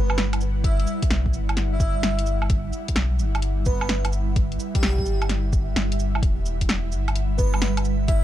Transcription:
Already playing: G1 G3 E4 B4 D5 F#5
0.10 low woodblock
0.18 snare, closed hi-hat
0.33 closed hi-hat, low woodblock
0.41 cabasa
0.64 E5, kick, closed hi-hat
0.80 closed hi-hat
0.87 cabasa
1.02 kick, closed hi-hat
1.10 B1, snare, closed hi-hat
1.26 kick
1.33 G1, cabasa
1.46 E5, closed hi-hat, low woodblock
1.57 snare, closed hi-hat
1.72 E5
1.80 kick, cabasa
2.03 snare, closed hi-hat
2.19 closed hi-hat
2.26 cabasa
2.42 low woodblock
2.50 kick, closed hi-hat
2.73 cabasa
2.88 kick, closed hi-hat
2.96 B1, snare, closed hi-hat
3.19 G1, cabasa
3.35 closed hi-hat, low woodblock
3.42 closed hi-hat
3.65 B4, kick, cabasa
3.81 low woodblock
3.89 snare, closed hi-hat
4.05 closed hi-hat, low woodblock
4.13 cabasa
4.36 kick, closed hi-hat
4.52 closed hi-hat
4.60 cabasa
4.74 G4, kick, closed hi-hat
4.82 B1, snare, closed hi-hat
4.98 kick
5.06 G1, cabasa
5.22 closed hi-hat, low woodblock
5.29 snare, closed hi-hat
5.53 kick, cabasa
5.76 G1, snare, closed hi-hat
5.92 closed hi-hat
6.00 cabasa
6.15 low woodblock
6.22 E1, kick, closed hi-hat
6.46 cabasa
6.61 kick, closed hi-hat
6.69 snare, closed hi-hat
6.92 G1, cabasa
7.08 closed hi-hat, low woodblock
7.16 closed hi-hat
7.38 B4, kick, cabasa
7.54 low woodblock
7.62 snare, closed hi-hat
7.77 closed hi-hat, low woodblock
7.85 cabasa
8.07 E5, kick, closed hi-hat

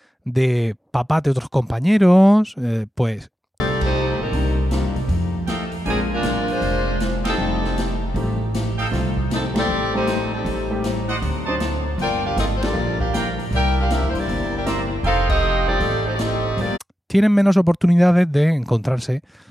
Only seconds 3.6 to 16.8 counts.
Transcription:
Already playing: C2 C4 D#4 G4 A4 D5 F5 G5
3.60 F3 A3 D#4 G4
3.81 A3 D#4 G4 C5, kick, crash
3.97 F3 A3 D#4 G4
4.19 A#1 G3 C4 D#4 A#4
4.32 C2 C3 G3 A#3 C4 D4 D#4, open hi-hat
4.36 A#3 D#4
4.71 C3 G3 A#3 C4 D4 D#4 F4, snare, closed hi-hat
4.83 G2
4.96 C3, open hi-hat
5.08 F2 F3 A3 D#4, open hi-hat
5.13 G4
5.47 F3 A3 D#4 G4 A4 D#5 F5 G5, snare, closed hi-hat
5.72 open hi-hat
5.86 A#1 A#2 F3 G#3 A#3 C4 D4 F4 G#4 A#4 C5 D5 G#5, open hi-hat
5.90 C4
6.14 G#3 D4 F4 A#4
6.23 B1 A#2 G#3 C4 D4, snare, closed hi-hat
6.48 G#3 D4 F4 C5, open hi-hat
6.61 F1 A#2 G#3 C4 D4, open hi-hat
7.00 A#2 G#3 C4 D4, snare, closed hi-hat
7.24 G3 C4 D#4 A4 D#5 F5 G5, snare, ride
7.38 F1 F3 G3 A3 C4 D#4 F4 G4
7.64 snare
7.76 F3 A3 D#4 G4, snare, closed hi-hat
8.14 A1 F3 G3 A3 C4 D#4 G4, open hi-hat
8.54 F3 A3 D#4 G4, snare, closed hi-hat
8.78 A4 D#5 F5 G5, open hi-hat
8.91 C2 F3 G3 A3 C4 D#4 F4 G4, snare, open hi-hat
9.17 kick
9.30 F3 G3 A3 C4 D#4 G4 A4, snare, closed hi-hat
9.54 G3 A3 C4 D#4 G4 A4 D5, snare, ride
9.58 G4
9.68 A1 F3 A3 D#4 G4
9.94 G3 A3 C4 D#4 G4 C5
10.07 F3 A3 D#4 G4, snare, closed hi-hat
10.34 G3 C4 D#4 A4
10.45 A1 A2 G3 C4 D#4, open hi-hat
10.71 G3 A3 C4 D#4 G4
10.84 A2 G3 C4 D#4, snare, closed hi-hat
11.08 C5 D5 D#5 F#5, open hi-hat
11.22 D2 D3 F#3 C4 D#4, open hi-hat
11.46 F#3 C4 D4 D#4 C5 D5 D#5 A5
11.60 D3 F#3 C4 D#4, snare, closed hi-hat
11.98 G1 G2 F3 A#3 D4 F4 A#4 D5 G5, open hi-hat
12.26 D4 G4 A#4 F5
12.36 G#1 G2 F3 A#3 C4 D4 F4 A4 D#5, snare, closed hi-hat
12.56 C5
12.62 G3 A#3 D4 F4 G4 A4 D5, snare, ride
12.74 A#1 G2 F3 A#3 D4
13.00 D4 G4 A#4 F5, kick
13.13 G2 F3 A#3 D4 A#4 D5 F5 G5, snare, closed hi-hat
13.39 open hi-hat
13.51 C2 C3 E3 A#3 D4 E4 A#4 D5 G5, open hi-hat
13.79 D4 G4 A#4 F5
13.90 C3 E3 G3 A#3 C4 D4 E4 G4 A#4 E5, snare, closed hi-hat
14.03 E2
14.08 C5
14.14 G2, open hi-hat
14.19 A#3 E4 G4 D5
14.28 G1 C3 E3 A#3 D4, open hi-hat
14.56 E4 A#4 D5 G5
14.65 C3 E3 G3 A#3 C4 D4 E4 A#4 C5 D5 E5 A#5, snare, closed hi-hat
15.03 F1 F3 A3 D#4 G4 A4 C5 F5 G5, open hi-hat
15.29 C4 G4 A4 D#5, kick, crash
15.42 F3 A3 D#4 G4
15.67 G3 C4 D#4 F4 G4 A4 D5
15.80 A1 F3 A3 D#4 G4, open hi-hat
16.06 A3 D#4 G4 C5
16.15 F3 D5, closed hi-hat
16.19 A3 C4 D#4 G4 A4 D#5, snare
16.57 G1 G2 F3 A#3 D4 F4 G4 D5, open hi-hat

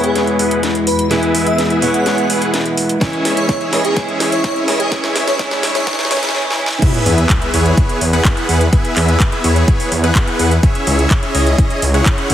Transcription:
Already playing: E2 B2 E3 G#3 B3 E4 G#4 B4 C#5, riser
0.04 G#4, closed hi-hat
0.16 B3 E4 G#4 B4 C#5, snare, closed hi-hat
0.27 closed hi-hat
0.39 B3 E4 G#4 B4 F#5, open hi-hat
0.51 closed hi-hat
0.63 snare, closed hi-hat
0.75 closed hi-hat
0.87 B4, open hi-hat
0.99 closed hi-hat
1.10 E3 G#3 B3 E4 G#4 B4 E5, snare, closed hi-hat
1.23 closed hi-hat
1.35 open hi-hat
1.46 E5, closed hi-hat
1.58 snare, closed hi-hat
1.70 B3 E4 G#4 B4 E5, closed hi-hat
1.81 E3 G#3 B3 E4 G#4 B4 C#5 F#5, open hi-hat
1.94 F#5, closed hi-hat
2.06 B3 E4 G#4 B4 C#5, snare, closed hi-hat
2.18 closed hi-hat
2.30 B3 E4 G#4 B4 F#5, open hi-hat
2.42 closed hi-hat
2.54 snare, closed hi-hat
2.66 closed hi-hat
2.77 open hi-hat
2.89 closed hi-hat
3.00 C#2 G#2 E3 G#3 C#4 E4 G#4 C#5 E5, kick, snare, closed hi-hat
3.13 closed hi-hat
3.25 snare, open hi-hat
3.37 C#5, closed hi-hat
3.49 C#5, kick, snare, closed hi-hat
3.61 C#4 E4 G#4 C#5 E5, closed hi-hat
3.71 E3 G#3 C#4 E4 G#4 B4 C#5 D#5, snare, open hi-hat
3.85 G#4, closed hi-hat
3.95 E3 G#3 C#4 E4 G#4 C#5 E5, kick, snare, closed hi-hat
4.08 closed hi-hat
4.20 snare, open hi-hat
4.32 C#5, closed hi-hat
4.44 C#5, kick, snare, closed hi-hat
4.56 C#4 E4 G#4 C#5 E5, closed hi-hat
4.67 E3 G#3 C#4 E4 G#4 B4 C#5 D#5, snare, open hi-hat
4.80 G#4, closed hi-hat
4.90 F#2 E3 G#3 C#4 E4 G#4 C#5 E5, kick, snare, closed hi-hat
5.04 snare, closed hi-hat
5.16 snare, open hi-hat
5.27 C#5, snare, closed hi-hat
5.38 E3 G#3 C#4 E4 G#4 C#5 E5, kick, snare, closed hi-hat
5.51 snare, closed hi-hat
5.63 snare, open hi-hat
5.75 C#5, snare, closed hi-hat
5.86 E3 G#3 C#4 E4 G#4 C#5 E5, kick, snare, closed hi-hat
5.93 snare
5.99 C#5, snare, closed hi-hat
6.05 snare
6.10 E3 G#3 C#4 E4 G#4 C#5 E5, snare, open hi-hat
6.17 snare
6.23 C#5, snare, closed hi-hat
6.29 snare
6.33 E3 G#3 C#4 E4, snare
6.50 snare
6.57 E3 G#3 C#4 E4
6.66 snare
6.82 B3 E4 G#4 B4 E5, kick, closed hi-hat, crash, sub drop
6.94 closed hi-hat
7.06 E2, open hi-hat
7.18 closed hi-hat
7.30 kick, clap, closed hi-hat
7.42 B3 E4 G#4 B4 E5, closed hi-hat
7.54 E2 B3 E4 G#4 B4 C#5, open hi-hat
7.66 closed hi-hat
7.77 B3 E4 G#4 B4 C#5, kick, closed hi-hat
7.89 closed hi-hat
8.01 E2, open hi-hat
8.13 B3 E4 G#4 B4 F#5, closed hi-hat
8.25 B3 E4 G#4 B4 F#5, kick, clap, closed hi-hat
8.37 B3 E4 G#4 B4 F#5, closed hi-hat
8.49 E2 B3 E4 G#4 B4 F#5, open hi-hat
8.61 closed hi-hat
8.73 B3 E4 G#4 B4 E5, kick, closed hi-hat
8.85 closed hi-hat
8.96 E2, clap, open hi-hat
9.08 closed hi-hat
9.20 kick, clap, closed hi-hat
9.32 B3 E4 G#4 B4 E5, closed hi-hat
9.44 E2 B3 E4 G#4 B4 C#5, open hi-hat
9.56 closed hi-hat
9.68 B3 E4 G#4 B4 C#5, kick, closed hi-hat
9.80 open hi-hat
9.92 E2, open hi-hat
10.04 B3 E4 G#4 B4 F#5, closed hi-hat
10.15 B3 E4 G#4 B4 F#5, kick, clap, closed hi-hat
10.28 B3 E4 G#4 B4 F#5, closed hi-hat
10.39 E2 B3 E4 G#4 B4 F#5, open hi-hat
10.51 closed hi-hat
10.63 C#4 E4 G#4 C#5 E5, kick, closed hi-hat
10.75 closed hi-hat
10.87 C#2, open hi-hat
10.99 closed hi-hat
11.11 kick, clap, closed hi-hat
11.23 C#4 E4 G#4 C#5 E5, closed hi-hat
11.35 C#2 C#4 E4 G#4 C#5 D#5, open hi-hat
11.47 closed hi-hat
11.58 C#4 E4 G#4 C#5 D#5, kick, closed hi-hat
11.70 closed hi-hat
11.82 C#2, open hi-hat
11.94 C#4 E4 G#4 C#5 F#5, closed hi-hat
12.06 C#4 E4 G#4 C#5 F#5, kick, clap, closed hi-hat
12.18 C#4 E4 G#4 C#5 F#5, closed hi-hat
12.30 C#2 C#4 E4 G#4 C#5 F#5, open hi-hat

